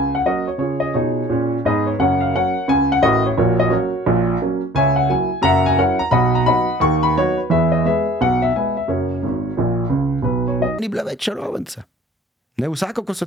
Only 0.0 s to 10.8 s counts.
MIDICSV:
0, 0, Header, 1, 2, 480
1, 0, Start_track
1, 0, Key_signature, 6, "major"
1, 0, Tempo, 345622
1, 821, Time_signature, 4, 2, 24, 8
1, 6587, Key_signature, 5, "major"
1, 14980, End_track
2, 0, Start_track
2, 0, Title_t, "Upright piano"
2, 0, Program_c, 0, 0
2, 0, Note_on_c, 0, 37, 81
2, 0, Note_on_c, 0, 49, 78
2, 0, Note_on_c, 0, 80, 105
2, 166, Note_off_c, 0, 80, 0
2, 206, Note_on_c, 0, 78, 87
2, 263, Note_off_c, 0, 37, 0
2, 263, Note_off_c, 0, 49, 0
2, 353, Note_on_c, 0, 54, 46
2, 358, Note_off_c, 0, 78, 0
2, 358, Note_on_c, 0, 58, 46
2, 362, Note_on_c, 0, 61, 46
2, 363, Note_on_c, 0, 75, 87
2, 375, Note_on_c, 0, 66, 74
2, 376, Note_on_c, 0, 70, 66
2, 614, Note_off_c, 0, 54, 0
2, 617, Note_off_c, 0, 58, 0
2, 620, Note_off_c, 0, 61, 0
2, 648, Note_off_c, 0, 66, 0
2, 648, Note_off_c, 0, 70, 0
2, 659, Note_on_c, 0, 73, 69
2, 662, Note_off_c, 0, 75, 0
2, 797, Note_off_c, 0, 73, 0
2, 807, Note_on_c, 0, 49, 68
2, 818, Note_on_c, 0, 73, 80
2, 839, Note_on_c, 0, 65, 62
2, 844, Note_on_c, 0, 68, 58
2, 1074, Control_c, 0, 64, 127
2, 1111, Note_on_c, 0, 75, 78
2, 1119, Note_off_c, 0, 65, 0
2, 1122, Note_off_c, 0, 68, 0
2, 1130, Note_off_c, 0, 73, 0
2, 1198, Note_off_c, 0, 49, 0
2, 1292, Note_off_c, 0, 75, 0
2, 1311, Note_on_c, 0, 73, 70
2, 1316, Control_c, 0, 64, 0
2, 1316, Note_on_c, 0, 47, 63
2, 1324, Note_on_c, 0, 65, 59
2, 1329, Note_on_c, 0, 63, 78
2, 1330, Note_on_c, 0, 68, 57
2, 1695, Note_off_c, 0, 47, 0
2, 1703, Note_off_c, 0, 63, 0
2, 1800, Note_on_c, 0, 46, 85
2, 1833, Note_on_c, 0, 61, 78
2, 2049, Note_off_c, 0, 65, 0
2, 2053, Note_off_c, 0, 68, 0
2, 2097, Note_off_c, 0, 73, 0
2, 2178, Note_off_c, 0, 46, 0
2, 2197, Note_off_c, 0, 61, 0
2, 2296, Note_on_c, 0, 44, 88
2, 2306, Note_on_c, 0, 75, 86
2, 2317, Note_on_c, 0, 59, 80
2, 2319, Note_on_c, 0, 68, 74
2, 2323, Note_on_c, 0, 71, 83
2, 2582, Note_off_c, 0, 68, 0
2, 2584, Note_off_c, 0, 71, 0
2, 2589, Note_on_c, 0, 73, 75
2, 2595, Note_off_c, 0, 75, 0
2, 2668, Note_off_c, 0, 44, 0
2, 2680, Note_off_c, 0, 59, 0
2, 2752, Note_off_c, 0, 73, 0
2, 2761, Note_on_c, 0, 30, 75
2, 2774, Note_on_c, 0, 42, 81
2, 2774, Note_on_c, 0, 78, 89
2, 2790, Note_on_c, 0, 70, 74
2, 2798, Note_on_c, 0, 73, 69
2, 2983, Control_c, 0, 64, 127
2, 3057, Note_off_c, 0, 70, 0
2, 3061, Note_off_c, 0, 73, 0
2, 3063, Note_on_c, 0, 77, 81
2, 3070, Note_off_c, 0, 78, 0
2, 3162, Note_off_c, 0, 30, 0
2, 3170, Note_off_c, 0, 42, 0
2, 3229, Note_off_c, 0, 77, 0
2, 3247, Control_c, 0, 64, 0
2, 3263, Note_on_c, 0, 61, 57
2, 3265, Note_on_c, 0, 54, 53
2, 3266, Note_on_c, 0, 58, 46
2, 3272, Note_on_c, 0, 78, 97
2, 3275, Note_on_c, 0, 73, 67
2, 3281, Note_on_c, 0, 70, 72
2, 3517, Note_off_c, 0, 61, 0
2, 3518, Note_off_c, 0, 54, 0
2, 3519, Note_off_c, 0, 58, 0
2, 3699, Note_off_c, 0, 73, 0
2, 3702, Note_off_c, 0, 70, 0
2, 3723, Note_on_c, 0, 37, 89
2, 3723, Note_on_c, 0, 49, 84
2, 3729, Note_off_c, 0, 78, 0
2, 3739, Note_on_c, 0, 80, 118
2, 4032, Note_off_c, 0, 80, 0
2, 4055, Note_on_c, 0, 78, 106
2, 4124, Note_off_c, 0, 37, 0
2, 4124, Note_off_c, 0, 49, 0
2, 4194, Note_on_c, 0, 45, 84
2, 4202, Note_on_c, 0, 33, 84
2, 4204, Note_on_c, 0, 75, 114
2, 4206, Note_off_c, 0, 78, 0
2, 4234, Note_on_c, 0, 70, 78
2, 4235, Note_on_c, 0, 66, 85
2, 4500, Note_off_c, 0, 66, 0
2, 4500, Note_off_c, 0, 70, 0
2, 4505, Note_off_c, 0, 75, 0
2, 4528, Note_on_c, 0, 73, 79
2, 4575, Note_off_c, 0, 45, 0
2, 4580, Note_off_c, 0, 33, 0
2, 4669, Note_off_c, 0, 73, 0
2, 4689, Note_on_c, 0, 34, 82
2, 4690, Note_on_c, 0, 73, 88
2, 4697, Note_on_c, 0, 46, 84
2, 4705, Note_on_c, 0, 70, 74
2, 4711, Note_on_c, 0, 66, 72
2, 4904, Control_c, 0, 64, 127
2, 4975, Note_off_c, 0, 70, 0
2, 4978, Note_off_c, 0, 66, 0
2, 4988, Note_off_c, 0, 73, 0
2, 4994, Note_on_c, 0, 75, 92
2, 5087, Note_off_c, 0, 34, 0
2, 5092, Note_off_c, 0, 46, 0
2, 5126, Note_on_c, 0, 54, 57
2, 5139, Note_on_c, 0, 73, 79
2, 5143, Note_on_c, 0, 58, 53
2, 5149, Note_on_c, 0, 61, 52
2, 5156, Note_off_c, 0, 75, 0
2, 5156, Note_on_c, 0, 66, 67
2, 5159, Note_on_c, 0, 70, 73
2, 5168, Control_c, 0, 64, 0
2, 5396, Note_off_c, 0, 54, 0
2, 5408, Note_off_c, 0, 58, 0
2, 5412, Note_off_c, 0, 61, 0
2, 5644, Note_on_c, 0, 34, 94
2, 5646, Note_on_c, 0, 46, 94
2, 5886, Note_off_c, 0, 66, 0
2, 5888, Note_off_c, 0, 70, 0
2, 5933, Note_off_c, 0, 73, 0
2, 6045, Note_off_c, 0, 34, 0
2, 6046, Note_off_c, 0, 46, 0
2, 6137, Note_on_c, 0, 54, 59
2, 6138, Note_on_c, 0, 58, 67
2, 6143, Note_on_c, 0, 61, 67
2, 6393, Note_off_c, 0, 54, 0
2, 6394, Note_off_c, 0, 58, 0
2, 6397, Note_off_c, 0, 61, 0
2, 6593, Note_on_c, 0, 37, 83
2, 6600, Note_on_c, 0, 49, 90
2, 6607, Note_on_c, 0, 80, 125
2, 6624, Note_on_c, 0, 73, 86
2, 6626, Note_on_c, 0, 76, 90
2, 6825, Control_c, 0, 64, 127
2, 6888, Note_on_c, 0, 78, 82
2, 6895, Note_off_c, 0, 73, 0
2, 6896, Note_off_c, 0, 76, 0
2, 6907, Note_off_c, 0, 80, 0
2, 6999, Note_off_c, 0, 37, 0
2, 7003, Note_off_c, 0, 49, 0
2, 7063, Note_off_c, 0, 78, 0
2, 7073, Note_on_c, 0, 58, 55
2, 7077, Note_on_c, 0, 54, 64
2, 7087, Note_on_c, 0, 80, 98
2, 7089, Control_c, 0, 64, 0
2, 7089, Note_on_c, 0, 64, 60
2, 7335, Note_off_c, 0, 58, 0
2, 7338, Note_off_c, 0, 54, 0
2, 7347, Note_off_c, 0, 64, 0
2, 7522, Note_on_c, 0, 42, 97
2, 7536, Note_on_c, 0, 82, 127
2, 7541, Note_on_c, 0, 30, 88
2, 7555, Note_on_c, 0, 76, 97
2, 7557, Note_off_c, 0, 80, 0
2, 7561, Note_on_c, 0, 78, 96
2, 7789, Control_c, 0, 64, 127
2, 7839, Note_off_c, 0, 76, 0
2, 7842, Note_off_c, 0, 78, 0
2, 7851, Note_off_c, 0, 82, 0
2, 7862, Note_on_c, 0, 80, 111
2, 7940, Note_off_c, 0, 42, 0
2, 7952, Note_off_c, 0, 30, 0
2, 8026, Note_on_c, 0, 54, 54
2, 8030, Note_off_c, 0, 80, 0
2, 8031, Note_on_c, 0, 61, 57
2, 8034, Note_on_c, 0, 64, 66
2, 8036, Note_on_c, 0, 70, 79
2, 8037, Note_on_c, 0, 78, 94
2, 8039, Note_on_c, 0, 73, 80
2, 8046, Control_c, 0, 64, 0
2, 8290, Note_off_c, 0, 54, 0
2, 8293, Note_off_c, 0, 61, 0
2, 8296, Note_off_c, 0, 64, 0
2, 8319, Note_off_c, 0, 70, 0
2, 8321, Note_off_c, 0, 73, 0
2, 8323, Note_on_c, 0, 82, 102
2, 8342, Note_off_c, 0, 78, 0
2, 8487, Note_on_c, 0, 83, 104
2, 8493, Note_on_c, 0, 35, 81
2, 8496, Note_on_c, 0, 47, 90
2, 8500, Note_off_c, 0, 82, 0
2, 8504, Note_on_c, 0, 75, 91
2, 8507, Note_on_c, 0, 78, 82
2, 8754, Control_c, 0, 64, 127
2, 8793, Note_off_c, 0, 75, 0
2, 8795, Note_off_c, 0, 78, 0
2, 8806, Note_off_c, 0, 83, 0
2, 8821, Note_on_c, 0, 82, 95
2, 8907, Note_off_c, 0, 35, 0
2, 8908, Note_off_c, 0, 47, 0
2, 8976, Note_on_c, 0, 83, 113
2, 8986, Note_on_c, 0, 54, 59
2, 8987, Note_on_c, 0, 63, 65
2, 8989, Note_off_c, 0, 82, 0
2, 8989, Note_on_c, 0, 59, 46
2, 9000, Note_on_c, 0, 75, 70
2, 9002, Control_c, 0, 64, 0
2, 9010, Note_on_c, 0, 78, 79
2, 9250, Note_off_c, 0, 54, 0
2, 9251, Note_off_c, 0, 63, 0
2, 9252, Note_off_c, 0, 59, 0
2, 9440, Note_off_c, 0, 75, 0
2, 9445, Note_off_c, 0, 78, 0
2, 9449, Note_on_c, 0, 39, 97
2, 9461, Note_off_c, 0, 83, 0
2, 9462, Note_on_c, 0, 85, 104
2, 9466, Note_on_c, 0, 51, 88
2, 9712, Control_c, 0, 64, 127
2, 9761, Note_on_c, 0, 83, 105
2, 9773, Note_off_c, 0, 85, 0
2, 9864, Note_off_c, 0, 39, 0
2, 9874, Note_off_c, 0, 51, 0
2, 9939, Note_off_c, 0, 83, 0
2, 9963, Control_c, 0, 64, 0
2, 9965, Note_on_c, 0, 73, 112
2, 9967, Note_on_c, 0, 54, 58
2, 9969, Note_on_c, 0, 59, 53
2, 9970, Note_on_c, 0, 63, 61
2, 9979, Note_on_c, 0, 66, 83
2, 10225, Note_off_c, 0, 54, 0
2, 10226, Note_off_c, 0, 59, 0
2, 10227, Note_off_c, 0, 63, 0
2, 10237, Note_on_c, 0, 71, 68
2, 10251, Note_off_c, 0, 66, 0
2, 10265, Note_off_c, 0, 73, 0
2, 10414, Note_on_c, 0, 52, 78
2, 10416, Note_off_c, 0, 71, 0
2, 10418, Note_on_c, 0, 40, 76
2, 10431, Note_on_c, 0, 76, 102
2, 10442, Note_on_c, 0, 71, 73
2, 10443, Note_on_c, 0, 68, 66
2, 10676, Control_c, 0, 64, 127
2, 10719, Note_on_c, 0, 75, 75
2, 10722, Note_off_c, 0, 68, 0
2, 10722, Note_off_c, 0, 71, 0
2, 10737, Note_off_c, 0, 76, 0
2, 10826, Note_off_c, 0, 52, 0
2, 10829, Note_off_c, 0, 40, 0
2, 10897, Note_off_c, 0, 75, 0
2, 10907, Note_on_c, 0, 56, 49
2, 10913, Note_on_c, 0, 59, 50
2, 10918, Control_c, 0, 64, 0
2, 10921, Note_on_c, 0, 76, 95
2, 10935, Note_on_c, 0, 71, 57
2, 10943, Note_on_c, 0, 68, 68
2, 11170, Note_off_c, 0, 56, 0
2, 11175, Note_off_c, 0, 59, 0
2, 11367, Note_off_c, 0, 71, 0
2, 11371, Note_off_c, 0, 68, 0
2, 11392, Note_off_c, 0, 76, 0
2, 11401, Note_on_c, 0, 35, 78
2, 11401, Note_on_c, 0, 47, 75
2, 11410, Note_on_c, 0, 78, 102
2, 11697, Note_on_c, 0, 76, 93
2, 11706, Note_off_c, 0, 78, 0
2, 11801, Note_off_c, 0, 35, 0
2, 11801, Note_off_c, 0, 47, 0
2, 11865, Note_off_c, 0, 76, 0
2, 11888, Note_on_c, 0, 80, 80
2, 11898, Note_on_c, 0, 56, 47
2, 11902, Note_on_c, 0, 59, 50
2, 11905, Note_on_c, 0, 76, 65
2, 11919, Note_on_c, 0, 71, 66
2, 12152, Note_off_c, 0, 56, 0
2, 12155, Note_off_c, 0, 59, 0
2, 12159, Note_off_c, 0, 76, 0
2, 12180, Note_on_c, 0, 76, 73
2, 12181, Note_off_c, 0, 71, 0
2, 12185, Note_off_c, 0, 80, 0
2, 12329, Note_on_c, 0, 42, 72
2, 12333, Note_on_c, 0, 30, 54
2, 12343, Note_on_c, 0, 73, 68
2, 12346, Note_off_c, 0, 76, 0
2, 12346, Note_on_c, 0, 70, 56
2, 12358, Note_on_c, 0, 66, 53
2, 12588, Control_c, 0, 64, 127
2, 12742, Note_off_c, 0, 42, 0
2, 12745, Note_off_c, 0, 30, 0
2, 12818, Note_on_c, 0, 44, 58
2, 12831, Note_on_c, 0, 32, 61
2, 12839, Control_c, 0, 64, 0
2, 13179, Note_off_c, 0, 44, 0
2, 13187, Note_off_c, 0, 32, 0
2, 13295, Note_on_c, 0, 46, 75
2, 13311, Note_on_c, 0, 34, 73
2, 13657, Note_off_c, 0, 46, 0
2, 13667, Note_off_c, 0, 34, 0
2, 13728, Note_off_c, 0, 70, 0
2, 13734, Note_off_c, 0, 66, 0
2, 13744, Note_on_c, 0, 37, 71
2, 13749, Note_on_c, 0, 49, 66
2, 13782, Note_off_c, 0, 73, 0
2, 14118, Note_off_c, 0, 37, 0
2, 14121, Note_off_c, 0, 49, 0
2, 14199, Note_on_c, 0, 35, 64
2, 14217, Note_on_c, 0, 47, 65
2, 14224, Note_on_c, 0, 71, 74
2, 14500, Control_c, 0, 64, 127
2, 14550, Note_on_c, 0, 73, 67
2, 14552, Note_off_c, 0, 71, 0
2, 14633, Note_off_c, 0, 35, 0
2, 14644, Note_off_c, 0, 47, 0
2, 14727, Note_on_c, 0, 54, 43
2, 14731, Note_off_c, 0, 73, 0
2, 14741, Note_on_c, 0, 63, 42
2, 14750, Note_on_c, 0, 75, 78
2, 14762, Control_c, 0, 64, 0
2, 14980, Note_off_c, 0, 54, 0
2, 14980, Note_off_c, 0, 63, 0
2, 14980, Note_off_c, 0, 75, 0
2, 14980, End_track
0, 0, End_of_file